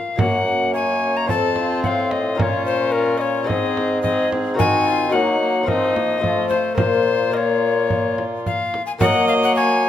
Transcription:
Already playing: A#4 F5
0.16 F#2 A#3 C#4 F#4 A#4 F#5, frame drum
0.20 A#4
0.46 A#3
0.74 C#5 G#5
1.17 A#5
1.26 F2 C4 F4 A4 C5 A5, frame drum
1.56 F4, frame drum
1.84 A2 F5 F#5, frame drum
2.11 D#5, frame drum
2.35 A#2 C#4 F4 A#4 D#5
2.39 F4 C#5, frame drum
2.66 C5
2.92 F4 A#4
3.18 C#5 D#5
3.44 G#2 C4 G#4 C5 D#5
3.49 G#2 C4 G#4, frame drum
3.77 frame drum
4.02 C4 G#4 D#5, frame drum
4.31 C4, frame drum
4.54 D#3 D#4 F#4 A#4
4.58 D#3 F#4 G#5, frame drum
4.87 F4
5.09 F#3 D#4 F#4 A#4 F#5
5.14 F#3 A#3 D#4
5.41 A#3
5.63 F3 C4 F4 A#4
5.68 F3 C4 D#4 D#5, frame drum
5.95 A#3, frame drum
6.18 F3 C4 F4 A4
6.22 F3 A3 F4, frame drum
6.49 C5, frame drum
6.75 A#2 A#3 F4 A#4 C5, frame drum
6.79 A#2
7.30 A#3 F4 A#4 D#5
7.37 C#5
7.90 frame drum
8.18 frame drum
8.46 F5, frame drum
8.74 frame drum
8.86 G#5
8.98 F#3 A#3 F#4 A#4 D#5 F#5, frame drum
9.28 F5
9.43 F#5
9.56 C#5 G#5

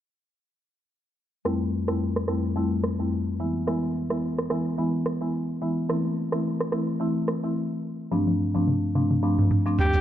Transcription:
1.45 F2 G3 A3 C4 E4, cross-stick
1.88 F2 G3 A3 C4 E4, cross-stick
2.16 cross-stick
2.28 F2 G3 A3 C4 E4, cross-stick
2.56 F2 G3 A3 C4 E4
2.84 cross-stick
2.99 F2 G3 A3 C4 E4
3.40 E3 G#3 B3 E4
3.67 E3 G#3 B3 E4, cross-stick, shaker
3.82 shaker
3.95 shaker
4.10 E3 G#3 B3 E4, cross-stick, shaker
4.23 shaker
4.38 cross-stick, shaker
4.50 E3 G#3 B3 E4, cross-stick
4.66 shaker
4.78 E3 G#3 B3 E4, shaker
4.93 shaker
5.06 cross-stick
5.21 E3 G#3 B3 E4, shaker
5.34 shaker
5.49 shaker
5.62 E3 G#3 B3 E4
5.78 shaker
5.89 E3 A3 C4 E4, cross-stick, shaker
6.04 shaker
6.17 shaker
6.32 E3 A3 C4 E4, cross-stick, shaker
6.45 shaker
6.60 cross-stick, shaker
6.72 E3 A3 C4 E4, cross-stick
6.88 shaker
7.00 E3 A3 C4 E4, shaker
7.15 shaker
7.28 cross-stick
7.44 E3 A3 C4 E4, shaker
7.56 shaker
7.71 shaker
8.00 shaker
8.12 G2 F3 A3 C4 D4, high tom, shaker
8.27 high tom, shaker
8.39 shaker
8.55 G2 F3 A3 C4 D4, high tom, shaker
8.67 mid tom, shaker
8.83 shaker
8.95 G2 F3 A3 C4 D4, mid tom, shaker
9.10 mid tom, shaker
9.23 G2 F3 A3 C4 D4, shaker
9.38 mid tom, shaker
9.51 mid tom, shaker
9.66 G2 F3 A3 C4 D4, shaker
9.79 G4, floor tom, shaker
9.93 floor tom, shaker

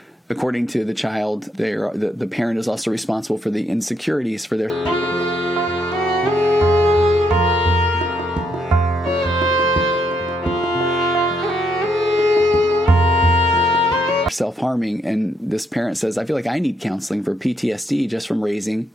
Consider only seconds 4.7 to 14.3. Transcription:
Already playing: F2 C3 F3
4.85 F4, tabla ke
5.03 tabla te
5.11 F3
5.21 tabla tin
5.56 tabla na
5.67 F2
5.92 F#4, tabla te
6.23 C3 G#4
6.27 tabla te
6.61 tabla na, tabla ge
6.80 F3
6.96 tabla ge
7.30 A#4, tabla na, tabla ge
7.37 F3
7.66 tabla ge
7.94 F2
8.01 tabla te
8.19 tabla te
8.37 tabla ke
8.50 C3, tabla te
8.71 tabla na, tabla ge
9.05 F3 C#5, tabla te
9.24 C5, tabla ge
9.42 tabla te
9.59 F3, tabla te
9.76 tabla ke
9.93 tabla te
10.11 tabla te
10.20 F2
10.28 tabla te
10.43 F4, tabla ke
10.64 tabla te
10.75 C3
10.81 tabla tin
11.15 tabla na
11.30 F3
11.43 G#4
11.48 F#4, tabla te
11.83 F3 G#4, tabla te
12.19 tabla te
12.37 F2, tabla te
12.54 tabla ke
12.71 tabla te
12.86 A#4, tabla na, tabla ge
12.95 C3
13.23 tabla ge
13.53 F3
13.57 tabla te
13.74 tabla te
13.92 C5, tabla ke
14.08 F3 C#5, tabla te

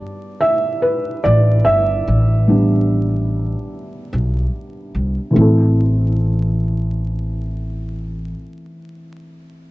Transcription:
Already playing: G3 B3 D4 B4 D5
0.41 E5
0.82 B4
1.24 A1 D5
1.65 G1 E5
2.08 A1
2.47 G3 B3 D4
4.13 B1
4.95 C2
5.31 E3 A3
5.36 A1 C4 E4
5.41 A4

